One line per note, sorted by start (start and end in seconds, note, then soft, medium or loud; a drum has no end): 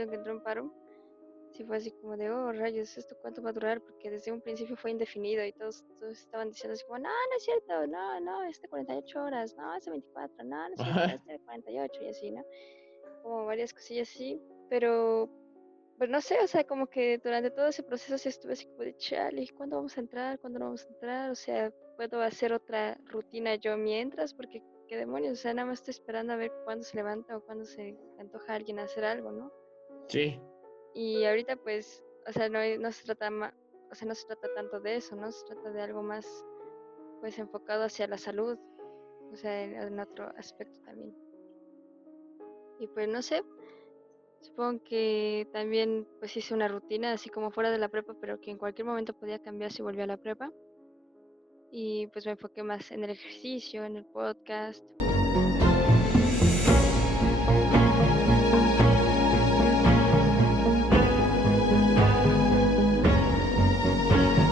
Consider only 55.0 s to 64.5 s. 55.00 55.63 F#1 medium
55.00 55.62 A#3 medium
55.00 55.60 C#4 medium
55.00 55.59 A#5 medium
55.00 cymbal swell medium
55.08 55.16 F#1 medium
55.08 55.17 F#2 medium
55.08 55.24 F#2 medium
55.08 55.16 C#4 medium
55.08 55.16 A#4 medium
55.34 55.42 F#1 medium
55.34 55.43 F#2 medium
55.34 55.51 F#3 medium
55.34 55.43 C#4 medium
55.34 55.43 A#4 medium
55.60 55.69 F1 medium
55.60 56.67 F1 medium
55.60 55.77 F2 medium
55.60 55.70 F2 medium
55.60 56.41 A3 medium
55.60 56.41 C4 medium
55.60 55.85 F4 medium
55.60 55.86 C5 medium
55.60 56.47 A5 medium
55.60 taiko medium
55.87 55.96 F1 soft
55.87 55.97 F2 medium
55.87 56.04 F3 medium
55.87 55.95 F4 medium
55.87 55.95 C5 medium
55.87 taiko low-mid medium
56.13 56.22 F1 medium
56.13 56.30 F2 medium
56.13 56.23 F2 medium
56.13 56.22 F4 soft
56.13 56.21 C5 medium
56.13 taiko high medium
56.42 56.57 F3 medium
56.42 taiko low loud
56.67 56.75 A#1 loud
56.67 60.94 A#1 medium
56.67 56.76 A#2 loud
56.67 56.84 A#2 loud
56.67 60.89 G#3 medium
56.67 63.01 G#3 medium
56.67 56.92 C#4 loud
56.67 60.89 C#4 medium
56.67 60.89 F4 medium
56.67 60.88 A#4 medium
56.67 60.89 A#4 medium
56.67 60.88 G#5 medium
56.67 taiko loud
56.67 impact medium
56.95 57.11 A#2 medium
57.21 57.29 A#1 medium
57.21 57.29 A#2 medium
57.21 57.37 A#2 medium
57.21 57.29 C#4 medium
57.47 57.55 A#1 medium
57.47 57.56 A#2 medium
57.47 57.64 A#3 medium
57.47 57.56 C#4 medium
57.74 57.82 A#1 loud
57.74 57.82 A#2 loud
57.74 57.90 A#2 loud
57.74 57.98 C#4 medium
57.74 taiko medium
58.00 58.09 A#1 medium
58.00 58.08 A#2 medium
58.00 58.16 A#3 medium
58.00 58.09 C#4 medium
58.00 taiko mid medium
58.26 58.35 A#1 medium
58.26 58.42 A#2 medium
58.26 58.35 A#2 medium
58.26 58.35 C#4 medium
58.53 58.69 A#3 medium
58.53 taiko rim soft
58.80 58.88 A#1 medium
58.80 58.96 A#2 loud
58.80 58.88 A#2 loud
58.80 59.05 C#4 loud
58.80 taiko loud
59.06 59.22 A#2 medium
59.33 59.41 A#1 medium
59.33 59.41 A#2 medium
59.33 59.49 A#2 medium
59.33 59.41 C#4 medium
59.59 59.67 A#1 medium
59.59 59.68 A#2 medium
59.59 59.76 A#3 medium
59.59 59.68 C#4 medium
59.85 59.93 A#1 medium
59.85 59.93 A#2 loud
59.85 60.02 A#2 loud
59.85 60.10 C#4 loud
59.85 taiko medium
60.12 60.20 A#1 medium
60.12 60.20 A#2 medium
60.12 60.29 A#3 medium
60.12 60.21 C#4 medium
60.12 taiko mid medium
60.38 60.46 A#1 medium
60.38 60.47 A#2 medium
60.38 60.55 A#2 medium
60.38 60.48 C#4 medium
60.66 60.82 A#3 medium
60.91 60.99 G#1 medium
60.91 63.06 G#1 medium
60.91 61.00 G#2 medium
60.91 61.08 G#2 loud
60.91 63.01 G#3 medium
60.91 61.17 B3 loud
60.91 63.05 B3 medium
60.91 63.05 D#4 medium
60.91 63.00 B4 medium
60.91 63.05 B4 medium
60.91 63.00 G#5 medium
60.91 taiko loud
61.18 61.34 G#2 medium
61.45 61.53 G#1 medium
61.45 61.61 G#2 medium
61.45 61.53 G#2 medium
61.45 61.54 B3 medium
61.71 61.79 G#1 medium
61.71 61.79 G#2 medium
61.71 61.87 G#3 medium
61.71 61.80 B3 medium
61.98 62.06 G#1 medium
61.98 62.14 G#2 loud
61.98 62.06 G#2 medium
61.98 62.23 B3 loud
61.98 taiko medium
62.24 62.33 G#1 medium
62.24 62.33 G#2 medium
62.24 62.41 G#3 medium
62.24 62.33 B3 medium
62.24 taiko mid medium
62.51 62.59 G#1 medium
62.51 62.67 G#2 medium
62.51 62.59 G#2 medium
62.51 62.59 B3 medium
62.78 62.94 G#3 medium
63.04 64.52 F#1 medium
63.04 63.13 F#1 medium
63.04 63.12 F#2 loud
63.04 63.20 F#2 loud
63.04 64.52 F#3 medium
63.04 64.52 A#3 medium
63.04 64.52 C#4 medium
63.04 63.30 C#4 loud
63.04 64.52 F#4 medium
63.04 64.52 A#4 medium
63.04 64.52 A#5 medium
63.04 taiko loud
63.31 63.47 F#2 medium
63.57 63.65 F#1 medium
63.57 63.73 F#2 medium
63.57 63.65 F#2 medium
63.57 63.66 C#4 medium
63.84 63.92 F#1 medium
63.84 63.92 F#2 medium
63.84 64.00 F#3 medium
63.84 63.93 C#4 medium
64.10 64.18 F#1 medium
64.10 64.18 F#2 loud
64.10 64.27 F#2 loud
64.10 64.36 C#4 medium
64.10 taiko medium
64.37 64.45 F#1 medium
64.37 64.45 F#2 medium
64.37 64.52 F#3 medium
64.37 64.45 C#4 medium
64.37 taiko mid medium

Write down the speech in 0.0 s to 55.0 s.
en que entró en paro. Sí fue así como de, oh, rayos, ¿esto cuánto va a durar? Porque desde un principio fue indefinido y todos, todos estaban diciendo así como, no, no es cierto, no, no, es de 48 horas, no, es de 24, no, no es cierto, es de 48 y así, ¿no? Como varias cosillas así, pero, pues no sé, o sea, como que durante todo ese proceso sí estuve así como de, chale, ¿cuándo vamos a entrar? ¿Cuándo no vamos a entrar? O sea, ¿puedo hacer otra rutina yo mientras? Porque, ¿qué demonios? O sea, nada más estoy esperando a ver cuándo se levanta o cuándo se antoja a alguien hacer algo, ¿no? Sí, Y ahorita pues, o sea, no, se trata ma- o sea, no se trata tanto de eso, ¿no? Se trata de algo más pues enfocado hacia la salud, o sea, en, en otro aspecto también. Y pues no sé, supongo que también pues hice una rutina así como fuera de la prepa, pero que en cualquier momento podía cambiar si volvía a la prepa. Y pues me enfoqué más en el ejercicio, en el podcast.